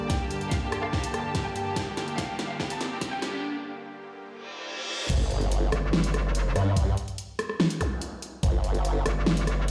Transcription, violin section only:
0, 0, Header, 1, 2, 480
1, 0, Start_track
1, 0, Key_signature, -2, "minor"
1, 0, Tempo, 416667
1, 113, Time_signature, 4, 2, 24, 8
1, 11174, End_track
2, 0, Start_track
2, 0, Title_t, "Violin section"
2, 0, Program_c, 0, 48
2, 113, Note_on_c, 0, 79, 95
2, 216, Note_off_c, 0, 79, 0
2, 235, Note_on_c, 0, 67, 61
2, 336, Note_off_c, 0, 67, 0
2, 355, Note_on_c, 0, 67, 64
2, 457, Note_off_c, 0, 67, 0
2, 477, Note_on_c, 0, 67, 63
2, 577, Note_off_c, 0, 67, 0
2, 596, Note_on_c, 0, 77, 92
2, 698, Note_off_c, 0, 77, 0
2, 715, Note_on_c, 0, 67, 61
2, 816, Note_off_c, 0, 67, 0
2, 835, Note_on_c, 0, 67, 62
2, 937, Note_off_c, 0, 67, 0
2, 955, Note_on_c, 0, 77, 89
2, 1056, Note_off_c, 0, 77, 0
2, 1075, Note_on_c, 0, 67, 63
2, 1177, Note_off_c, 0, 67, 0
2, 1197, Note_on_c, 0, 81, 92
2, 1297, Note_off_c, 0, 81, 0
2, 1315, Note_on_c, 0, 67, 62
2, 1418, Note_off_c, 0, 67, 0
2, 1435, Note_on_c, 0, 67, 64
2, 1536, Note_off_c, 0, 67, 0
2, 1554, Note_on_c, 0, 67, 59
2, 1657, Note_off_c, 0, 67, 0
2, 1675, Note_on_c, 0, 79, 94
2, 1776, Note_off_c, 0, 79, 0
2, 1796, Note_on_c, 0, 67, 61
2, 1898, Note_off_c, 0, 67, 0
2, 1917, Note_on_c, 0, 67, 62
2, 2017, Note_off_c, 0, 67, 0
2, 2035, Note_on_c, 0, 79, 98
2, 2137, Note_off_c, 0, 79, 0
2, 2156, Note_on_c, 0, 67, 64
2, 2256, Note_off_c, 0, 67, 0
2, 2275, Note_on_c, 0, 67, 65
2, 2377, Note_off_c, 0, 67, 0
2, 2396, Note_on_c, 0, 67, 64
2, 2496, Note_off_c, 0, 67, 0
2, 2513, Note_on_c, 0, 77, 93
2, 2616, Note_off_c, 0, 77, 0
2, 2635, Note_on_c, 0, 67, 65
2, 2736, Note_off_c, 0, 67, 0
2, 2753, Note_on_c, 0, 67, 61
2, 2856, Note_off_c, 0, 67, 0
2, 2875, Note_on_c, 0, 77, 89
2, 2976, Note_off_c, 0, 77, 0
2, 2994, Note_on_c, 0, 67, 65
2, 3097, Note_off_c, 0, 67, 0
2, 3115, Note_on_c, 0, 81, 100
2, 3216, Note_off_c, 0, 81, 0
2, 3233, Note_on_c, 0, 67, 63
2, 3336, Note_off_c, 0, 67, 0
2, 3354, Note_on_c, 0, 67, 65
2, 3456, Note_off_c, 0, 67, 0
2, 3472, Note_on_c, 0, 67, 60
2, 3576, Note_off_c, 0, 67, 0
2, 3594, Note_on_c, 0, 79, 98
2, 3696, Note_off_c, 0, 79, 0
2, 3713, Note_on_c, 0, 67, 64
2, 3816, Note_off_c, 0, 67, 0
2, 3835, Note_on_c, 0, 67, 64
2, 3936, Note_off_c, 0, 67, 0
2, 11174, End_track
0, 0, End_of_file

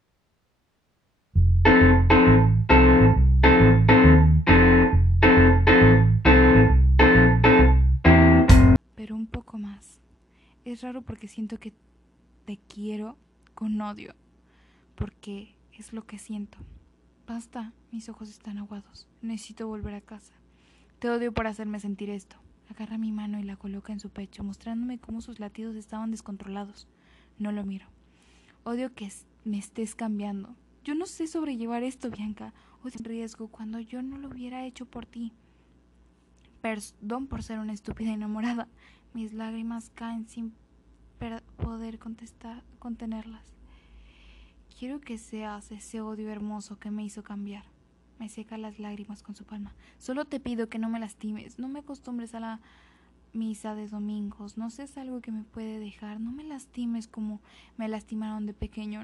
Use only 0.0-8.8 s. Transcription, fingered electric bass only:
0, 0, Header, 1, 2, 480
1, 0, Start_track
1, 0, Tempo, 445765
1, 1466, Time_signature, 4, 2, 24, 8
1, 9433, End_track
2, 0, Start_track
2, 0, Title_t, "Fingered electric bass"
2, 0, Program_c, 0, 33
2, 1458, Note_on_c, 0, 29, 72
2, 1814, Note_off_c, 0, 29, 0
2, 1948, Note_on_c, 0, 29, 71
2, 2301, Note_off_c, 0, 29, 0
2, 2440, Note_on_c, 0, 33, 63
2, 2788, Note_off_c, 0, 33, 0
2, 2910, Note_on_c, 0, 36, 68
2, 3143, Note_off_c, 0, 36, 0
2, 3231, Note_on_c, 0, 33, 67
2, 3348, Note_off_c, 0, 33, 0
2, 3404, Note_on_c, 0, 36, 71
2, 3751, Note_off_c, 0, 36, 0
2, 3875, Note_on_c, 0, 33, 68
2, 4225, Note_off_c, 0, 33, 0
2, 4348, Note_on_c, 0, 39, 72
2, 4701, Note_off_c, 0, 39, 0
2, 4830, Note_on_c, 0, 29, 68
2, 5182, Note_off_c, 0, 29, 0
2, 5304, Note_on_c, 0, 29, 72
2, 5658, Note_off_c, 0, 29, 0
2, 5778, Note_on_c, 0, 29, 75
2, 6134, Note_off_c, 0, 29, 0
2, 6259, Note_on_c, 0, 33, 73
2, 6615, Note_off_c, 0, 33, 0
2, 6730, Note_on_c, 0, 36, 74
2, 6970, Note_off_c, 0, 36, 0
2, 7049, Note_on_c, 0, 33, 76
2, 7174, Note_off_c, 0, 33, 0
2, 7212, Note_on_c, 0, 36, 71
2, 7570, Note_off_c, 0, 36, 0
2, 7697, Note_on_c, 0, 34, 72
2, 8053, Note_off_c, 0, 34, 0
2, 8171, Note_on_c, 0, 36, 72
2, 8529, Note_off_c, 0, 36, 0
2, 8671, Note_on_c, 0, 40, 65
2, 9022, Note_off_c, 0, 40, 0
2, 9147, Note_on_c, 0, 29, 86
2, 9433, Note_off_c, 0, 29, 0
2, 9433, End_track
0, 0, End_of_file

